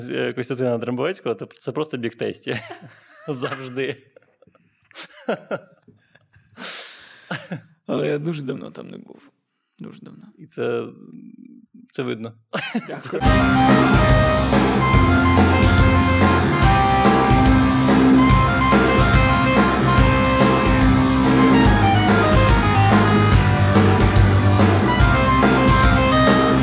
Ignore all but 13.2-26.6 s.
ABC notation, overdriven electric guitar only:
X:1
M:4/4
L:1/8
Q:"Swing" 1/4=143
K:Cm
V:1 name="Overdriven electric guitar" clef=bass
[C,G,C]3 [C,G,C]4- [C,G,C] | [F,,C,F,]3 [F,,C,F,]4- [F,,C,F,] | [C,G,C]3 [C,G,C]4- [C,G,C] | [C,G,C]3 [C,G,C]4- [C,G,C] |
[C,G,C]3 [C,G,C]4- [C,G,C] | [A,,E,A,]3 [A,,E,A,]4- [A,,E,A,] | [G,,D,G,]3 [G,,D,G,]4- [G,,D,G,] | [C,G,C]3 [C,G,C]4- [C,G,C] |]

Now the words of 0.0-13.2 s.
е, Костянтина Дрембовецького, то це просто бік тесті. Завжди. Але я дуже давно там не був. Дуже давно. І це, це видно. Це